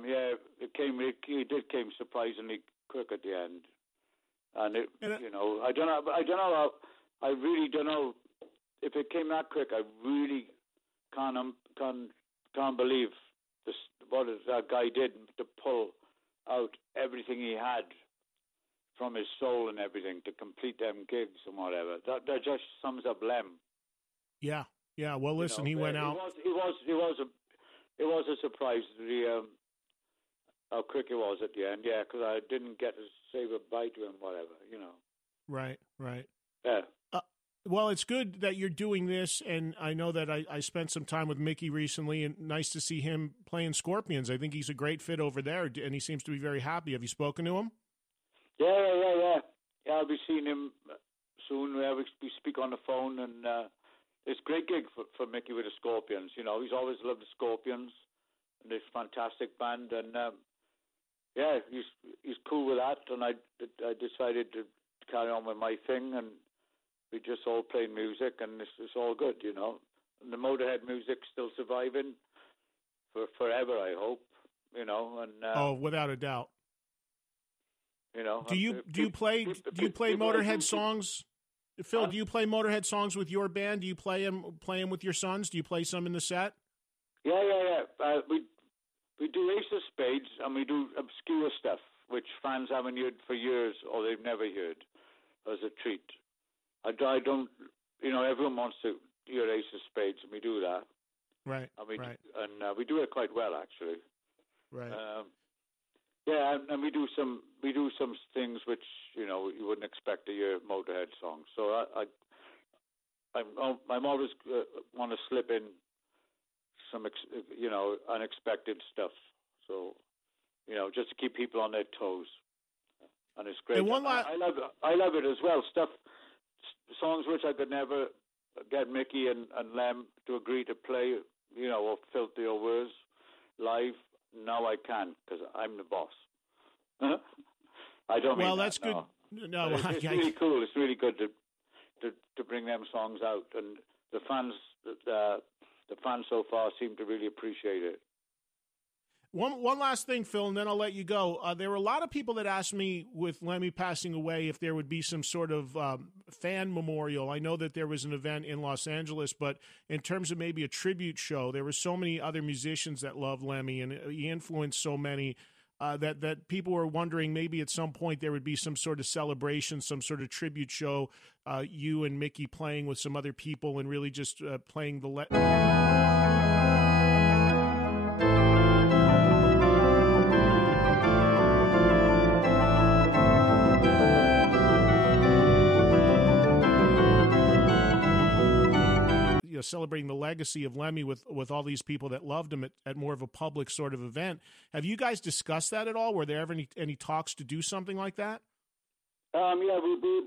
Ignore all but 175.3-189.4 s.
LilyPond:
<<
  \new Staff \with { instrumentName = "Pipe organ" } { \time 4/4 \key a \minor \tempo 4 = 85 << { gis''2.~ gis''8 r8 | c''4 e''4 d''4 c''4 | d''2 e''4 e''4 | g''4 e''4 d''2 |
c''4 e''8 fis''8 e''4 fis''8 g''8 | } \\ { b'2.~ b'8 r8 | a'16 g'16 f'8 e'16 d'8 e'16 f'16 c'8 d'16 e'16 f'8 g'16 | f'16 e'16 d'8 f'16 e'16 d'8 c'16 d'16 e'8 c'4 | e'4 g'8 fis'4. e'8 d'8 |
e'8 fis'8 e'4 e'4 d'8 e'16 fis'16 | } >> }
  \new Staff \with { instrumentName = "Pipe organ" } { \clef bass \time 4/4 \key a \minor << { gis16 a16 b16 c'16 b16 a16 gis16 c'16 b8 gis16 a16 b8 gis8 | e2 f8 g4. | a4 f4 e4 a8 g8 | r1 |
r1 | } \\ { <e, e>2.~ <e, e>8 r8 | <a,, a,>4 <c, c>8 <b,, b,>4. <a,, a,>8 <g,, g,>8 | <a,, a,>8 <b,, b,>8 <a,, a,>4 <a,, a,>4 <g,, g,>8 <a,, a,>16 <b,, b,>16 | <e, e>16 <d, d>16 <c, c>8 <b,, b,>16 <a,, a,>8 <b,, b,>16 <c, c>16 <g,, g,>8 <a,, a,>16 <b,, b,>16 <c, c>8 <d, d>16 |
<c, c>16 <b,, b,>16 <a,, a,>8 <c, c>16 <b,, b,>16 <a,, a,>8 <g,, g,>16 <a,, a,>16 <b,, b,>8 <g,, g,>4 | } >> }
>>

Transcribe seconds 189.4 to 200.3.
you know, celebrating the legacy of Lemmy with with all these people that loved him at, at more of a public sort of event. Have you guys discussed that at all? Were there ever any, any talks to do something like that? Um, yeah, we, we,